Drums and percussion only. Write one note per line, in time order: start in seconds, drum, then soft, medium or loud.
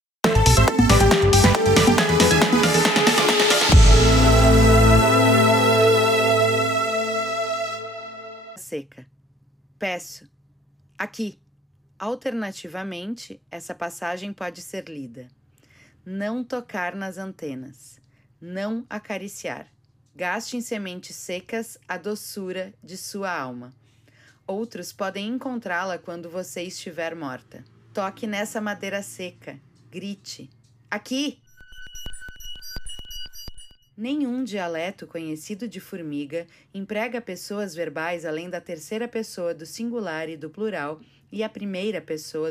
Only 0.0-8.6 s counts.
0.24 kick loud
0.24 snare soft
0.24 closed hi-hat medium
0.35 closed hi-hat soft
0.46 open hi-hat loud
0.57 closed hi-hat medium
0.68 kick loud
0.68 closed hi-hat medium
0.79 closed hi-hat soft
0.79 high conga medium
0.89 snare medium
0.89 open hi-hat loud
1.00 closed hi-hat medium
1.11 kick loud
1.11 snare medium
1.11 closed hi-hat medium
1.22 closed hi-hat soft
1.33 open hi-hat loud
1.44 snare medium
1.44 closed hi-hat medium
1.55 kick loud
1.55 closed hi-hat medium
1.66 closed hi-hat soft
1.76 snare medium
1.76 open hi-hat loud
1.87 closed hi-hat medium
1.87 high conga medium
1.98 kick loud
1.98 snare medium
1.98 closed hi-hat medium
2.09 closed hi-hat soft
2.20 snare medium
2.20 open hi-hat loud
2.31 closed hi-hat medium
2.42 kick loud
2.42 snare medium
2.42 closed hi-hat medium
2.53 closed hi-hat soft
2.53 high conga medium
2.63 snare medium
2.63 open hi-hat loud
2.74 open hi-hat medium
2.85 kick loud
2.85 snare medium
2.96 snare medium
2.96 closed hi-hat soft
3.07 snare medium
3.07 open hi-hat loud
3.07 high conga medium
3.18 snare medium
3.18 closed hi-hat medium
3.29 kick loud
3.29 snare loud
3.29 closed hi-hat medium
3.29 high conga medium
3.40 snare medium
3.40 closed hi-hat soft
3.50 snare loud
3.50 open hi-hat loud
3.61 snare loud
3.72 kick loud
3.72 crash medium